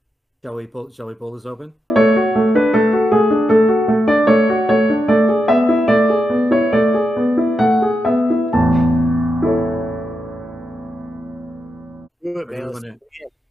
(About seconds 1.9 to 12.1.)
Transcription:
<<
  \new Staff \with { instrumentName = "Grand piano" } { \time 4/4 \key a \major \tempo 4 = 70 << { cis''8. b'16 a'8 gis'8 a'8. d''16 cis''8 cis''8 | d''8 e''8 d''8. cis''16 d''4 fis''8 e''8 | a''1 | } \\ { r1 | r1 | r4 <e' a' cis''>2. | } >> }
  \new Staff \with { instrumentName = "Grand piano" } { \time 4/4 \key a \major a16 fis'16 a16 d'16 a16 fis'16 a16 d'16 a16 fis'16 a16 d'16 a16 fis'16 a16 d'16 | a16 gis'16 b16 e'16 a16 gis'16 b16 e'16 a16 gis'16 b16 e'16 a16 gis'16 b16 e'16 | <a,, e,>1 | }
>>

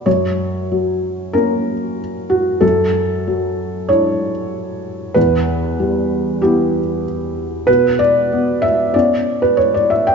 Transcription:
<<
  \new Staff \with { instrumentName = "Felt piano" } { \time 4/4 \key b \minor \tempo 4 = 95 cis''2 ais'4 r8 fis'8 | a'2 cis''2 | b'2 g'4 r4 | b'8 d''4 e''8 d''8. b'16 cis''16 d''16 e''16 g''16 | }
  \new Staff \with { instrumentName = "Felt piano" } { \time 4/4 \key b \minor fis,4 fis4 <ais cis'>2 | fis,4 fis4 <d' e'>2 | e,4 g4 <b e'>2 | b,4 b4 <b cis'>2 | }
>>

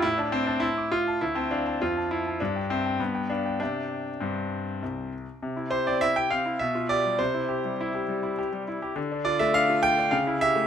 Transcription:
\new Staff \with { instrumentName = "Grand piano" } { \time 3/4 \key c \major \tempo 4 = 102 << { e'16 d'16 c'16 d'16 e'8 f'8 e'16 c'16 d'8 | f'8 e'8 d'8 c'8 b8 d'8 | d'4 c'4. r8 | r8 c''16 d''16 e''16 g''16 f''8 e''8 d''8 |
c''2~ c''8 r8 | r8 d''16 e''16 f''8 g''8 f''8 e''8 | } \\ { a,16 a''16 g''16 a''16 c'''16 d'''16 c'''16 a''16 d,16 a''16 f''16 a''16 | f,16 a''16 f''16 a''16 g,16 g''16 e''16 g''16 g,16 g''16 f''16 g''16 | <c e'' g''>4 g,4 c,4 | c16 e'16 g'16 c'16 e'16 g'16 c'16 e'16 b,16 f'16 g'16 g16 |
c16 e'16 g'16 g16 e'16 g'16 g16 e'16 g'16 g16 e'16 g'16 | d16 d'16 f'16 a16 d'16 f'16 a16 d'16 cis16 e'16 g'16 a16 | } >> }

